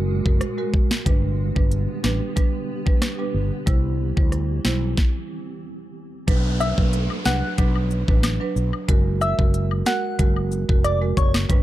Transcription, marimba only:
0.25 G#3 F#4 A#4
0.58 G#3 F#4 A#4
1.06 G3 D4 B4
1.56 G3 D4 B4
2.04 G3 D4 B4
2.36 G3 D4 B4
2.86 G3 D4 B4
3.19 G3 D4 B4
3.67 G3 E4 C5
4.17 G3 E4 C5
4.65 G3 E4 C5
6.27 F#3 D4 B4
6.77 F#3 D4 B4
7.25 F#3 D4 B4
7.58 F#3 D4 B4
8.08 F#3 D4 B4
8.40 F#3 D4 B4
8.88 G#3 F#4 A#4
9.38 G#3 F#4 A#4
9.86 G#3 F#4 A#4
10.19 G#3 F#4 A#4
10.69 G#3 F#4 A#4
11.01 G#3 F#4 A#4
11.49 G3 D4 B4

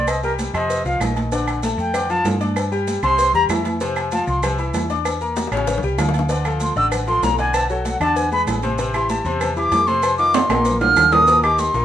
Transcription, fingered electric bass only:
Already playing: C2
0.54 F2
0.85 C2
1.00 A#1
1.78 F2
2.25 G2
3.03 C2
3.33 E2
3.49 F2
4.27 C2
4.74 E2
5.51 A1
5.83 C2
5.98 D2
6.76 A1
7.22 B1
8.00 E2
8.47 A1
9.25 E2
9.71 F2
10.49 A#1
10.96 D#2
11.74 A#1

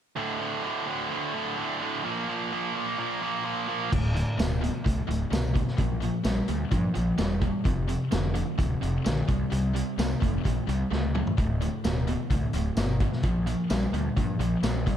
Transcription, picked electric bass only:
3.93 D1
4.39 D1
4.86 C2
5.09 D1
5.32 C2
5.78 A#1
6.25 A#1
6.49 D2
6.72 G2
6.96 A#1
7.19 E1
7.65 F1
8.12 F1
8.59 D1
8.82 F1
9.06 A#1
9.28 C2
9.52 C2
9.98 C2
10.22 F1
10.45 A#1
10.68 C2
10.91 C#2
11.38 D1
11.85 D1
12.30 C2
12.54 D1
12.77 G1
13.23 A#1
13.71 A#1
13.93 D2
14.17 G2
14.39 A#1
14.63 A#1

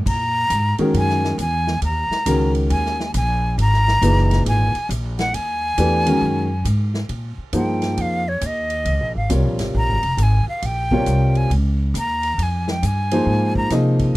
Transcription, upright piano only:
0.79 D#3 G#3 C#4 F#4 A#4
2.26 D#3 G#3 C#4 F#4 A#4
4.02 A#2 E3 D#4 G#4 B4
5.78 E3 A3 D4 G4 B4
6.06 D#3 G#3 C#4 F#4 A#4
7.53 F3 A#3 D#4 G#4 C5
9.30 C3 G3 F4 A#4 C#5
10.92 C3 G3 F4 A#4 C#5
13.12 F3 A#3 D#4 G#4 C5
13.71 F3 A#3 D#4 G#4 D#5

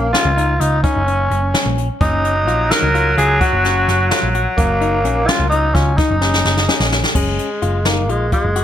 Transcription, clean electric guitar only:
0.14 C#4
0.37 D#4
0.61 F4
0.84 D#4
1.07 C#4
1.54 C#4
2.01 C#4
2.48 F4
2.70 D#4
2.95 F4
3.17 F4
3.40 F#4
3.64 C#4
4.11 F4
4.35 F#4
4.81 D#4
5.05 C#4
5.28 C#4
5.52 D#4
5.75 F4
5.99 D#4
6.21 C#4
6.69 C#4
7.15 C#4
7.62 F4
7.86 D#4
8.09 F4
8.33 F4
8.56 F#4

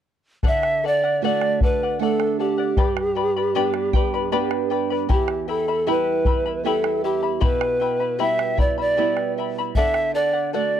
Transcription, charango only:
0.44 A4 D5 F#5
0.84 A4 D5 F#5
1.04 D5 F#5
1.24 A4 D5 F#5
1.63 A4 D5 F#5
1.83 D5 F#5
2.01 A4 D5 F#5
2.39 A4 D5 F#5
2.58 D5 F#5
2.78 G4 B4 D5 G5 B5
3.15 B4 D5 G5 B5
3.36 B4 D5 B5
3.55 G4 B4 D5 G5 B5
3.95 B4 D5 G5 B5
4.14 B4 D5 B5
4.32 G4 B4 D5 G5 B5
4.70 B4 D5 G5 B5
4.90 B4 D5 B5
5.09 E4 G4 E5 G5 B5
5.48 E4 E5 G5 B5
5.68 E4 E5 B5
5.87 E4 G4 E5 G5 B5
6.26 E4 E5 G5 B5
6.46 E4 E5 B5
6.65 E4 G4 E5 G5 B5
7.04 E4 E5 G5 B5
7.23 E4 E5 B5
7.40 E4 G4 E5 G5 B5
7.80 E4 E5 G5 B5
8.00 E4 E5 B5
8.19 E4 G4 E5 G5 B5
8.57 E4 E5 G5 B5
8.78 E4 E5 B5
8.97 E4 G4 E5 G5 B5
9.38 E4 E5 G5 B5
9.58 E4 E5 B5
9.77 A4 D5 F#5
10.15 A4 D5 F#5
10.33 D5 F#5
10.53 A4 D5 F#5

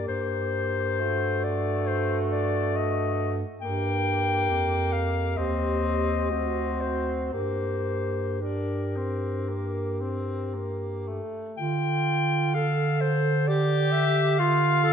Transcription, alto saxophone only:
Already playing: G4
1.00 F#4
3.62 G4
5.38 G4
6.31 F#4
7.33 G4
8.41 G4
11.59 F4
12.55 A4
13.48 G4
14.39 F4

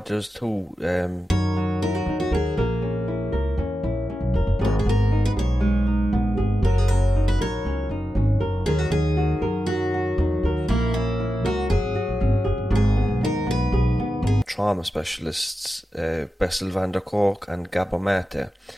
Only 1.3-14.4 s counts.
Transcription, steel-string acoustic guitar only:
1.30 C#5
1.82 A#4
2.20 F#4
2.34 G#4
4.65 A#4
4.79 G#4
4.89 A#4
5.25 B4
5.39 C#5
6.65 A#4
6.78 G#4
6.88 A#4
7.28 B4
7.42 C#5
8.66 G#4
8.78 F#4
8.92 G#4
9.66 F#4
10.68 E4
10.94 E4
11.46 F#4
11.70 G#4
12.75 G#4
13.25 A#4
13.51 B4
14.27 G#4

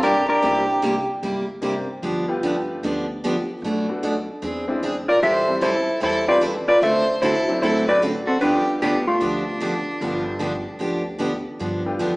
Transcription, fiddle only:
0.02 G4
0.28 G4
5.09 A#4
5.21 C5
5.62 A4
6.02 A4
6.28 B4
6.68 B4
6.82 C5
7.22 A4
7.62 A4
7.87 B4
8.26 F#4
8.41 G4
8.81 D4
9.08 D4

